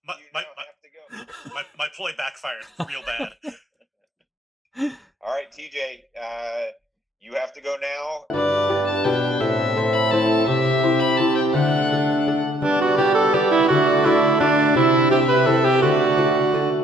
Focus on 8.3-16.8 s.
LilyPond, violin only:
\new Staff \with { instrumentName = "Violin" } { \time 3/4 \key g \major \tempo 4 = 168 d''4. a''8 g''4 | e''4. b''8 a''4 | e''4. b''8 a''8 g''8 | fis''2~ fis''8 r8 |
d''2 d''4 | d''2 d''4 | e''2. | d''2~ d''8 r8 | }